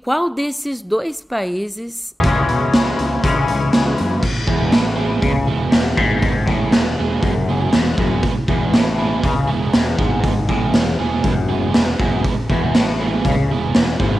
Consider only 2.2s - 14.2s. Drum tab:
CC |--------|x-------|--------|--------|
HH |xxxxxxxx|--o-o-o-|o-o-o-o-|o-o-o-o-|
SD |--o---o-|--o---o-|--o---o-|--o---o-|
BD |o---o---|oo--o--o|oo--o--o|oo--o--o|

CC |--------|--------|
HH |o-o-o-o-|o-o-o-o-|
SD |--o---o-|--o---o-|
BD |oo--o--o|oo--o--o|